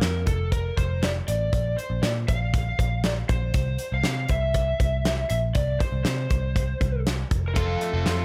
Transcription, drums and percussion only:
0.01 snare, closed hi-hat
0.27 kick, closed hi-hat
0.52 kick, closed hi-hat
0.77 kick, closed hi-hat
1.03 snare, closed hi-hat
1.28 closed hi-hat
1.53 kick, closed hi-hat
1.79 closed hi-hat
2.03 snare, closed hi-hat
2.28 kick, closed hi-hat
2.54 kick, closed hi-hat
2.79 kick, closed hi-hat
3.04 snare, closed hi-hat
3.29 kick, closed hi-hat
3.54 kick, closed hi-hat
3.79 closed hi-hat
4.04 snare, closed hi-hat
4.29 kick, closed hi-hat
4.54 kick, closed hi-hat
4.80 kick, closed hi-hat
5.05 snare, closed hi-hat
5.30 closed hi-hat
5.55 kick, closed hi-hat
5.80 kick, closed hi-hat
6.05 snare, closed hi-hat
6.30 kick, closed hi-hat
6.56 kick, closed hi-hat
6.81 kick, closed hi-hat
7.07 snare, closed hi-hat
7.31 kick, closed hi-hat
7.56 kick, closed hi-hat
7.81 closed hi-hat
8.06 snare, closed hi-hat

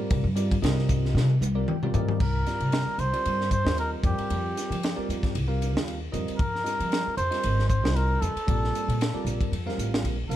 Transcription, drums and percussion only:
0.10 kick, ride
0.36 hi-hat pedal, ride
0.51 kick, ride
0.63 snare, ride
0.79 snare
0.89 kick, hi-hat pedal, ride
1.05 snare
1.17 snare
1.42 hi-hat pedal, high tom
1.68 mid tom
1.83 mid tom
1.94 floor tom, hi-hat pedal
2.09 floor tom
2.20 kick, crash
2.46 snare, hi-hat pedal, ride
2.60 ride
2.72 snare, ride
2.99 hi-hat pedal, ride
3.14 ride
3.25 ride
3.41 snare
3.51 kick, hi-hat pedal, ride
3.67 snare
3.78 ride
4.04 kick, hi-hat pedal, ride
4.18 ride
4.30 ride
4.57 snare, hi-hat pedal, ride
4.72 ride
4.83 snare, ride
5.10 hi-hat pedal, ride
5.23 kick, snare, ride
5.35 ride
5.62 hi-hat pedal, ride
5.77 snare
5.88 ride
6.14 hi-hat pedal, ride
6.28 ride
6.39 kick, ride
6.55 snare
6.66 snare, hi-hat pedal, ride
6.80 ride
6.92 snare, ride
7.17 hi-hat pedal, ride
7.32 snare, ride
7.43 ride
7.59 snare
7.70 kick, hi-hat pedal, ride
7.85 snare
7.96 ride
8.22 hi-hat pedal, ride
8.37 ride
8.48 kick, ride
8.64 snare
8.75 hi-hat pedal, ride
8.89 ride
9.01 snare, ride
9.27 hi-hat pedal, ride
9.41 kick, ride
9.53 ride
9.69 snare
9.79 hi-hat pedal, ride
9.94 snare
10.05 ride
10.31 hi-hat pedal, ride

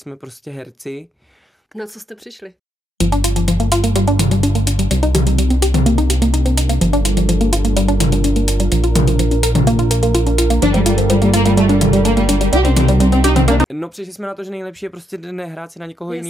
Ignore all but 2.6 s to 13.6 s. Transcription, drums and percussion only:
3.00 closed hi-hat
3.12 closed hi-hat
3.24 closed hi-hat
3.36 closed hi-hat
3.48 closed hi-hat
3.60 closed hi-hat
3.72 closed hi-hat
3.84 closed hi-hat
3.96 closed hi-hat
4.08 closed hi-hat
4.19 closed hi-hat, mid tom
4.31 closed hi-hat
4.43 closed hi-hat
4.55 closed hi-hat
4.67 closed hi-hat
4.79 closed hi-hat
4.91 closed hi-hat
5.03 closed hi-hat
5.15 closed hi-hat, mid tom
5.27 closed hi-hat
5.38 closed hi-hat
5.50 closed hi-hat
5.62 closed hi-hat
5.74 closed hi-hat, mid tom
5.86 closed hi-hat
5.98 closed hi-hat
6.10 closed hi-hat
6.22 closed hi-hat
6.34 closed hi-hat
6.46 closed hi-hat
6.58 closed hi-hat
6.69 closed hi-hat
6.81 closed hi-hat
6.93 closed hi-hat
7.05 closed hi-hat
7.17 closed hi-hat
7.29 closed hi-hat
7.41 closed hi-hat
7.53 closed hi-hat
7.65 closed hi-hat
7.77 closed hi-hat
7.88 closed hi-hat
8.00 closed hi-hat, mid tom
8.12 closed hi-hat
8.24 closed hi-hat
8.36 closed hi-hat
8.48 closed hi-hat
8.60 closed hi-hat
8.72 closed hi-hat
8.84 closed hi-hat
8.95 closed hi-hat, mid tom
9.07 closed hi-hat
9.19 closed hi-hat
9.31 closed hi-hat
9.43 closed hi-hat
9.55 closed hi-hat, mid tom
9.67 closed hi-hat
9.79 closed hi-hat
9.91 closed hi-hat
10.03 closed hi-hat
10.15 closed hi-hat
10.27 closed hi-hat
10.38 closed hi-hat
10.50 closed hi-hat
10.62 closed hi-hat
10.74 closed hi-hat
10.86 closed hi-hat
10.98 closed hi-hat
11.10 closed hi-hat
11.22 closed hi-hat
11.34 closed hi-hat
11.46 closed hi-hat
11.57 closed hi-hat
11.69 closed hi-hat
11.81 closed hi-hat, mid tom
11.93 closed hi-hat
12.05 closed hi-hat
12.17 closed hi-hat
12.29 closed hi-hat
12.41 closed hi-hat
12.53 closed hi-hat
12.65 closed hi-hat
12.77 closed hi-hat, mid tom
12.88 closed hi-hat
13.00 closed hi-hat
13.12 closed hi-hat
13.24 closed hi-hat
13.36 closed hi-hat, mid tom
13.48 closed hi-hat
13.60 closed hi-hat

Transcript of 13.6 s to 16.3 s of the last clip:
No přišli jsme na to, že nejlepší je prostě nehrát si na někoho Jasně.